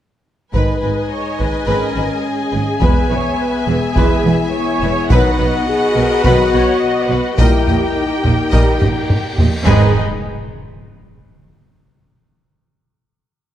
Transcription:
0.53 double bass section G#1, cello section G#2, trombone section D#3 G#3, string section G#3 G#4 D#5, french horn section D#4, trumpet B4, viola section B4, violin section B4 D#5 G#5, taiko
0.82 double bass section G#1, cello section G#2, violin section B4
1.12 viola section C#5
1.39 double bass section G#1, cello section G#2, violin section B4, viola section B4, taiko
1.67 double bass section G#1, cello section G#2, trombone section D#3 G#3, french horn section C#4, viola section A#4, violin section B4, trumpet B4
1.95 double bass section G#1, cello section G#2, violin section B4
2.25 viola section G#4
2.52 double bass section G#1, cello section G#2, violin section B4
2.81 double bass section E1, cello section E2, trombone section E3 G#3, french horn section B3, string section B3 E5, violin section B4 E5, viola section B4, trumpet B4, taiko
3.09 double bass section E1, cello section E2, violin section B4, viola section C#5
3.39 viola section B4
3.66 double bass section E1, cello section E2, viola section G#4, violin section B4
3.96 double bass section E1, cello section E2, trombone section E3 G#3, french horn section E4, trumpet B4, violin section B4, taiko
4.24 double bass section E1, cello section E2, violin section B4
4.53 viola section C#5
4.82 double bass section E1, cello section E2, violin section B4
5.10 double bass section B1, cello section B2, trombone section D#3 F#3, french horn section D#4, string section F#4 B4 D#5, trumpet B4, viola section B4, violin section B4 D#5 F#5, taiko
5.39 double bass section B1, cello section B2, violin section B4
5.67 viola section F#4, french horn section G#4
5.96 double bass section B1, cello section B2, viola section A#4, violin section B4
6.24 double bass section B1, cello section B2, trombone section D#3 F#3, french horn section F#4, viola section B4, violin section B4, trumpet B4, taiko
6.53 double bass section B1, cello section B2, violin section B4, viola section C#5
6.83 viola section D#5
7.10 double bass section B1, cello section B2, viola section B4, violin section B4
7.38 double bass section A#1, cello section A#2, trombone section D#3 G3, string section A#3 G4 A#4, french horn section E4, viola section G4, trumpet A#4, violin section D#5 G5, taiko, cymbal swell
7.67 double bass section A#1, cello section A#2, violin section D#5, taiko low
7.95 french horn section D#4
8.24 double bass section A#1, cello section A#2, violin section D#5, taiko low
8.51 double bass section A#1, cello section A#2, trombone section D#3 G3, trumpet A#4, violin section D#5, taiko
8.79 double bass section A#1, cello section A#2, violin section D#5, taiko low-mid
9.10 taiko low-mid
9.38 double bass section A#1, cello section A#2, violin section D#5, taiko low
9.66 double bass section G#1, cello section G#2, trombone section D#3 G#3, string section D#4 G#4 B4 D#5, viola section G#4, french horn section G#4, trumpet B4, violin section B4 G#5, taiko low, impact

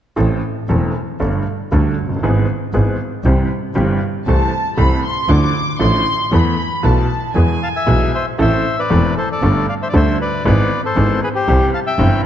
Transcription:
0.16 upright piano A1 A2 E3 A3 C4 A4, double bass A1
0.69 double bass E1, upright piano E1 E2 E3 A3 C4 A4
1.20 upright piano G1 G2 G3 A3 D4 A4, double bass G1
1.71 double bass D2, upright piano D2 D3 G3 A3 D4 A4
1.97 double bass F#1
2.04 upright piano F1
2.09 upright piano F#1
2.16 upright piano G1
2.22 double bass G#1, upright piano G#1 G#2 E3 G#3 B3 G#4
2.74 double bass G#1, upright piano G#1 G#2 E3 G#3 B3 G#4
3.24 double bass C2, upright piano C2 C3 E3 G3 C4 G4
3.75 double bass G1, upright piano G1 G2 E3 G3 C4 G4
4.26 double bass C2, upright piano C2 C3 E3 A3 C4 A4, violin section A5
4.77 upright piano C2 C3 E3 A3 C4 A4, double bass C2, violin section B5
5.03 violin section C6
5.28 double bass D2, upright piano D2 D3 F3 D4 E4 A4, violin section D6
5.79 upright piano A1 A2 F3 D4 E4 A4, double bass A1, violin section C6
6.31 double bass E2, upright piano E2 E3 A3 B3 A4, violin section B5
6.83 upright piano B1 B2 E3 A3 B3 A4, double bass B1, violin section A5
7.34 double bass E2, upright piano E2 E3 G#3 B3 G#4, violin section G#5
7.63 bandoneon F5 A5
7.76 bandoneon E5 G#5
7.86 double bass B1, upright piano B1 B2 E3 G#3 B3 G#4
8.15 bandoneon C5 E5
8.38 upright piano A1 A2 E3 A3 C4 A4, double bass A1, bandoneon C5 E5
8.79 bandoneon B4 D5
8.90 upright piano E1 E2 E3 A3 C4 A4, double bass E1
9.17 bandoneon A4 C5
9.32 bandoneon A4 D5
9.42 double bass G1, upright piano G1 G2 G3 A3 D4 A4
9.69 bandoneon D5 F5
9.82 bandoneon C5 E5
9.89 bandoneon D5
9.93 double bass D2, upright piano D2 D3 G3 A3 D4 A4, bandoneon C5 E5
10.21 bandoneon B4 D5
10.45 double bass G#1, upright piano G#1 G#2 E3 G#3 B3 G#4, bandoneon B4 D5
10.85 bandoneon A4 C5
10.96 double bass G#1, upright piano G#1 G#2 E3 G#3 B3 G#4
11.24 bandoneon G#4 B4
11.35 bandoneon G4 C5
11.48 double bass C2, upright piano C2 C3 E3 G3 C4 G4
11.74 bandoneon F5 A5
11.86 bandoneon E5 G5
11.98 double bass G1, upright piano G1 G2 E3 G3 C4 G4

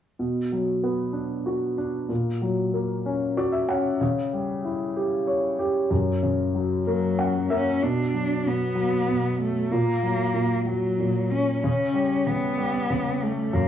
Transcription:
0.19 grand piano B2
0.52 grand piano F#3
0.84 grand piano B3
1.13 grand piano D4
1.46 grand piano F#4
1.78 grand piano D4
2.09 grand piano A#2
2.41 grand piano F#3
2.73 grand piano A#3
3.06 grand piano C#4
3.37 grand piano F#4 D5
3.52 grand piano E5
3.69 grand piano C#4 F#5
4.01 grand piano C#3
4.33 grand piano G3
4.65 grand piano E4
4.96 grand piano G4
5.27 grand piano C#5
5.59 grand piano G4
5.91 grand piano F#2
6.23 grand piano C#3
6.55 grand piano F#3
6.87 cello F#3, grand piano A#3
7.19 grand piano C#4 F#5
7.50 grand piano A#3 E5, cello C#4
7.82 grand piano B2, cello D4
8.14 grand piano F#3
8.45 grand piano B2, cello B3
8.75 grand piano F#3
9.08 grand piano B2
9.42 cello A3
9.71 grand piano A#2, cello A#3
10.03 grand piano F#3
10.34 grand piano A#2
10.66 grand piano F#3, cello F#3
10.99 grand piano A#2
11.31 cello C#4
11.63 grand piano C#3, cello C#4
11.94 grand piano G3
12.27 grand piano C#3, cello B3
12.58 grand piano G3
12.90 grand piano C#3
13.23 cello A3
13.53 grand piano F#2, cello A#3

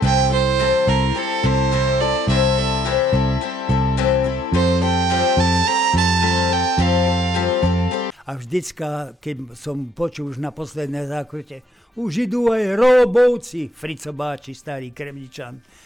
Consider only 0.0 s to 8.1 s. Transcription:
0.02 picked electric bass C2, twelve-string acoustic guitar C3 E3 G3 C4 E4 A4, fiddle G5
0.30 twelve-string acoustic guitar G3 C4 E4 A4, fiddle C5
0.59 twelve-string acoustic guitar C3 E3 G3 C4 E4 A4
0.87 picked electric bass C2, twelve-string acoustic guitar G3 C4 E4 A4, fiddle A#4
1.15 twelve-string acoustic guitar G3 C4 E4 A4, fiddle A4
1.43 picked electric bass C2, twelve-string acoustic guitar G3 C4 E4 A4, fiddle C5
1.72 twelve-string acoustic guitar C3 E3 G3 C4 E4 A4
2.00 twelve-string acoustic guitar G3 C4 E4 A4, fiddle D5
2.27 picked electric bass C2, twelve-string acoustic guitar C3 E3 G3 C4 E4 A4, fiddle E5
2.57 twelve-string acoustic guitar G3 C4 E4 A4
2.84 twelve-string acoustic guitar C3 E3 G3 C4 E4 A4
3.13 picked electric bass C2, twelve-string acoustic guitar G3 C4 E4 A4
3.41 twelve-string acoustic guitar G3 C4 E4 A4
3.69 picked electric bass C2, twelve-string acoustic guitar G3 C4 E4 A4
3.97 twelve-string acoustic guitar C3 E3 G3 C4 E4 A4
4.24 twelve-string acoustic guitar G3 C4 E4 A4
4.52 picked electric bass F2, twelve-string acoustic guitar F3 G3 C4 G4 A4, fiddle C5
4.82 twelve-string acoustic guitar C4 G4 A4, fiddle G5
5.10 twelve-string acoustic guitar F3 G3 C4 G4 A4
5.37 picked electric bass F2, twelve-string acoustic guitar C4 G4 A4, fiddle A5
5.65 twelve-string acoustic guitar G3 C4 G4 A4, fiddle A#5
5.94 picked electric bass F2, twelve-string acoustic guitar C4 G4 A4, fiddle A5
6.21 twelve-string acoustic guitar F3 G3 C4 G4 A4
6.50 twelve-string acoustic guitar C4 G4 A4, fiddle G5
6.78 picked electric bass F2, twelve-string acoustic guitar F3 G3 C4 G4 A4, fiddle F5
7.06 twelve-string acoustic guitar C4 G4 A4
7.34 twelve-string acoustic guitar F3 G3 C4 G4 A4
7.63 picked electric bass F2, twelve-string acoustic guitar C4 G4 A4
7.91 twelve-string acoustic guitar G3 C4 G4 A4

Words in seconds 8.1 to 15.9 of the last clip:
A vždycka, keď som počul už na posledné zákrote, už idú aj robovci, Fricobáči, starý kremničan,